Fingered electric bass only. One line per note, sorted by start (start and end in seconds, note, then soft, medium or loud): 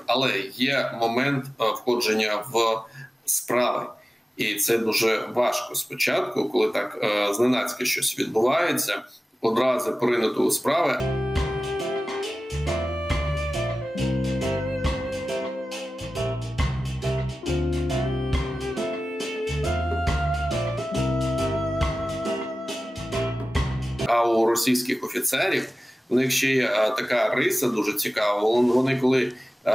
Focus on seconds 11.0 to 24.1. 11.00 11.71 C2 medium
12.52 12.68 D2 medium
12.68 13.06 E2 medium
13.11 13.50 D2 medium
13.55 13.79 A#1 medium
13.99 14.37 C2 medium
14.43 15.20 G1 medium
16.01 16.15 A1 medium
16.17 16.55 A#1 medium
16.60 16.98 C2 medium
17.04 17.27 C2 medium
17.48 17.86 D2 loud
17.92 18.68 C2 medium
19.49 19.63 D2 medium
19.66 20.04 E2 medium
20.08 20.46 D2 medium
20.52 20.76 A#1 medium
20.96 21.34 C2 medium
21.40 22.16 G1 medium
22.97 23.11 A1 medium
23.13 23.51 A#1 medium
23.56 23.95 C2 medium
24.01 24.06 C2 medium